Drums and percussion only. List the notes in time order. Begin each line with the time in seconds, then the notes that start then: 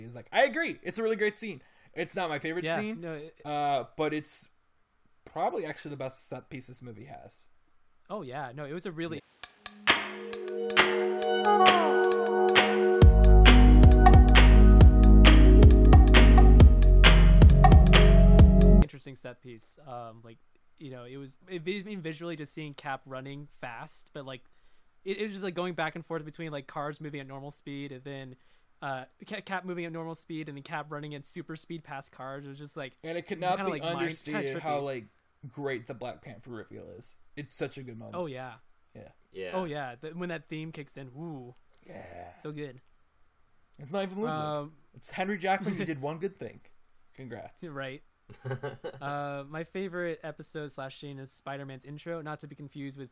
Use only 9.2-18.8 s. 9.44 closed hi-hat
9.66 closed hi-hat
9.89 clap, closed hi-hat
10.33 closed hi-hat
10.48 closed hi-hat
10.70 closed hi-hat
10.78 clap, closed hi-hat
11.22 closed hi-hat
11.45 closed hi-hat
11.67 clap, closed hi-hat
12.04 closed hi-hat
12.12 closed hi-hat
12.26 closed hi-hat
12.49 closed hi-hat
12.57 clap, closed hi-hat
13.02 kick, closed hi-hat
13.24 closed hi-hat
13.47 clap, closed hi-hat
13.83 kick
13.92 closed hi-hat
14.06 closed hi-hat, low woodblock
14.14 kick
14.29 closed hi-hat
14.36 clap, closed hi-hat
14.81 kick, closed hi-hat
15.03 closed hi-hat
15.26 clap, closed hi-hat
15.63 kick
15.71 closed hi-hat
15.85 closed hi-hat
15.93 kick, low woodblock
16.08 closed hi-hat
16.15 clap, closed hi-hat
16.38 low woodblock
16.60 kick, closed hi-hat
16.82 closed hi-hat
17.05 clap, closed hi-hat
17.42 kick
17.50 closed hi-hat
17.64 closed hi-hat, low woodblock
17.72 kick
17.87 closed hi-hat
17.94 clap, closed hi-hat
18.39 kick, closed hi-hat
18.61 closed hi-hat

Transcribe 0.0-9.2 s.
Is like I agree, it's a really great scene. It's not my favorite Yeah, scene, no, it- uh, but it's probably actually the best set piece this movie has. Oh yeah, no, it was a really Yeah.